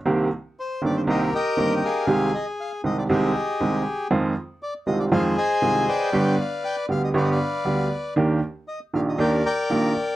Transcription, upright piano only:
X:1
M:4/4
L:1/8
Q:1/4=118
K:Cm
V:1 name="Upright piano" clef=bass
[C,,C,E,B,CG] z2 [G,,,G,,E,B,CG] [C,,C,E,B,CG] z [G,,,G,,E,B,CG] z | [C,,C,E,A,CG] z2 [C,,C,E,A,CG] [C,,C,E,A,CG] z [C,,C,E,A,CG] z | [F,,E,F,A,CF] z2 [C,,C,E,A,CF] [F,,E,F,A,CF] z [C,,C,E,A,CF] z | [G,,,G,,D,G,=B,G] z2 [D,,D,G,B,G] [G,,,G,,D,G,B,G] z [D,,D,G,B,G] z |
[E,,E,B,DG] z2 [B,,,B,,E,B,DG] [E,,E,B,DG] z [B,,,B,,E,B,DG] z |]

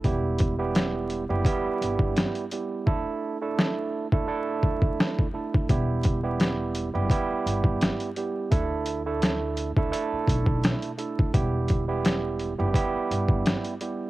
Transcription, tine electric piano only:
X:1
M:4/4
L:1/16
Q:"Swing 16ths" 1/4=85
K:Edor
V:1 name="Tine electric piano"
[G,B,EG]3 [G,B,EG]4 [G,B,EG] [G,B,EG]6 [G,B,EG]2 | [A,DEA]3 [A,DEA]4 [A,DEA] [A,DEA]6 [A,DEA]2 | [G,B,EG]3 [G,B,EG]4 [G,B,EG] [G,B,EG]6 [G,B,EG]2 | [A,DEA]3 [A,DEA]4 [A,DEA] [A,DEA]6 [A,DEA]2 |
[G,B,EG]3 [G,B,EG]4 [G,B,EG] [G,B,EG]6 [G,B,EG]2 |]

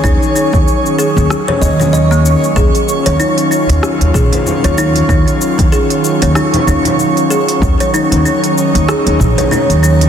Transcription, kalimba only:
X:1
M:4/4
L:1/16
Q:"Swing 16ths" 1/4=95
K:Ebm
V:1 name="Kalimba"
E2 E4 A3 d e d e B, z2 | A3 d E2 E4 A3 d E2 | E4 A3 d E2 E4 A2- | A d E2 E4 A3 d E2 E2 |]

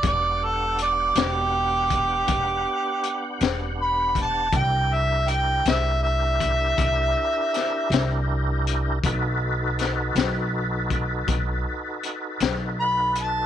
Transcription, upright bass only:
X:1
M:12/8
L:1/8
Q:3/8=53
K:Em
V:1 name="Upright bass" clef=bass
E,,,3 E,,,3 E,,, z2 E,,,3 | C,,3 C,,3 C,, z2 C,,3 | B,,,3 B,,,3 B,,, z2 B,,,3 |]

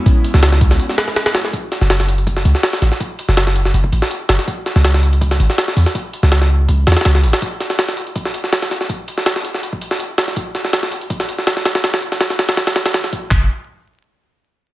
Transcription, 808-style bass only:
X:1
M:4/4
L:1/16
Q:1/4=163
K:C#m
V:1 name="808-style bass" clef=bass
z3 C,,4- C,, z8 | z3 F,,,6- F,,, C,, z3 A,,, z | z3 F,,,4- F,,, F,,,2 A,,, z3 F,,, z | z3 C,,6- C,, G,,, z3 E,, z |
z3 C,,4- C,, C,,2 E,, z C,,2 G,,, z | z16 | z16 | z16 |
z16 | F,,,2 z12 z2 |]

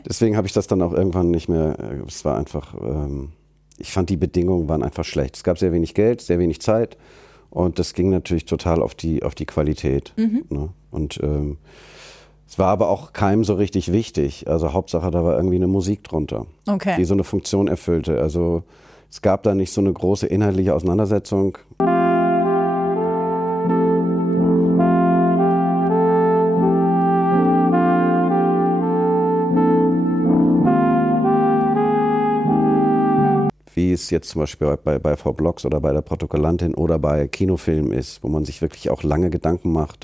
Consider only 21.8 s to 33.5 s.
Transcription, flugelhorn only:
X:1
M:4/4
L:1/16
Q:"Swing 16ths" 1/4=82
K:F
V:1 name="Flugelhorn"
F3 G3 A4 A2 z4 | F3 G3 A4 G6 | F3 G3 A4 A2 z4 | F3 G3 _A4 G6 |]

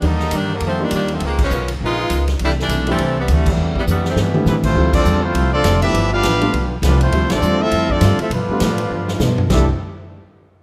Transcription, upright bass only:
X:1
M:4/4
L:1/8
Q:"Swing" 1/4=203
K:C
V:1 name="Upright bass" clef=bass
_E,,2 G,,2 F,,2 E,,2 | _D,,2 _C,,2 _B,,,2 D,,2 | C,,2 B,,,2 C,,2 D,,2 | E,,2 F,,2 G,,2 A,,2 |
D,,2 E,,2 C,,2 F,,,2 | G,,,2 A,,,2 B,,,2 C,,2 | (3D,, C,, A,,, E,,2 F,,2 G,, z | B,, z A,,2 G,,2 B,,2 |
C,, z6 z |]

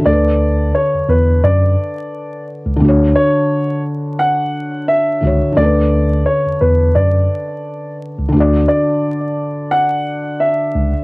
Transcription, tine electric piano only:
X:1
M:4/4
L:1/16
Q:"Swing 16ths" 1/4=87
K:D
V:1 name="Tine electric piano" clef=bass
D,,4 z E,, E,,2 F,,2 z4 z C,, | D,,2 z12 C,, z | D,,4 z E,, E,,2 F,,2 z4 z C,, | D,,2 z12 C,, z |]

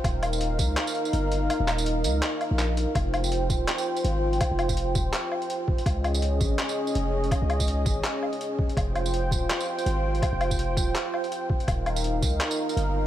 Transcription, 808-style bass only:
X:1
M:4/4
L:1/16
Q:"Swing 16ths" 1/4=165
K:Fm
V:1 name="808-style bass" clef=bass
E,,,6 D,,2 z4 G,,,4 | z E,,,4- E,,, D,,2 z3 B,,,4 z | F,,,6 E,,,2 z4 A,,,4 | z F,,,4- F,,, E,,,2 z8 |
D,,6 A,,,2 z4 F,,,4 | z D,,4- D,, A,,,2 z8 | F,,,6 E,,,2 z4 A,,,4 | z F,,,4- F,,, E,,,2 z8 |
E,,,6 D,,2 z4 G,,,4 |]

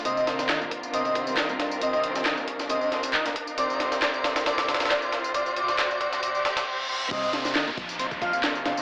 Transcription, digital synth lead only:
X:1
M:4/4
L:1/16
Q:"Swing 16ths" 1/4=136
K:Cm
V:1 name="Digital synth lead"
e e z6 e e z6 | e e z6 e e z6 | d d z2 d d z2 d d z2 d d z2 | d d d d d d d d d d d d z4 |
e e z8 f z4 z |]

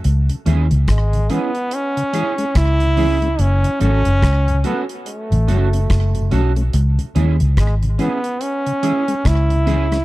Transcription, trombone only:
X:1
M:4/4
L:1/8
Q:"Swing 16ths" 1/4=72
K:C#m
V:1 name="Trombone"
z2 G, B, C2 E2 | C C2 B, A,3 z | z2 G, B, C2 E2 |]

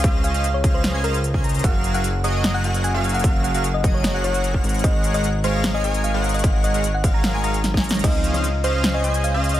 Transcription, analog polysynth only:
X:1
M:4/4
L:1/16
Q:1/4=150
K:Db
V:1 name="Analog polysynth"
[DAcef]3 [DAcef] z2 [DAcef]3 [DAcea] [DAcef] z2 [DAcea] [DAceb]2 | [G,GABf]3 [G,GABf] z2 [G,GABe]3 [G,GABg] [G,GABg]3 [G,GABf]3 | [G,GABf]3 [G,GABf] z2 [G,GABe]3 [G,GABg] [G,GABg]3 [A,ABdg]3 | [A,ABdg]3 [A,ABdg] z2 [A,ABdf]3 [A,ABda] [A,ABda]3 [A,ABdg]3 |
[A,ABdg]3 [A,ABdg] z2 [A,ABdf]3 [A,ABda] [A,ABdf] z2 [A,ABda] [A,ABdb]2 | [DAcef]3 [DAcef] z2 [DAcef]3 [DAcea] [DAcea]3 [DAcef]3 |]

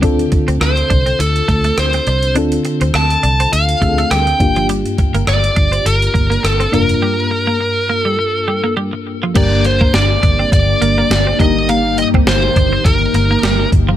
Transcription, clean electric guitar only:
X:1
M:4/4
L:1/16
Q:"Swing 16ths" 1/4=103
K:Gm
V:1 name="Clean electric guitar"
D z2 C z2 D C z2 A, A, z C D z | D z2 C z2 D C z2 A, A, G, z2 F, | G, z2 B, z2 D C z2 B, B, z C D z | G, z2 B, z2 B, G, z2 G, B, G, z2 F, |
G, z2 B, z2 D C z2 B, B, z C D z | B, z2 C z2 D C z2 B, B, G, z2 F, |]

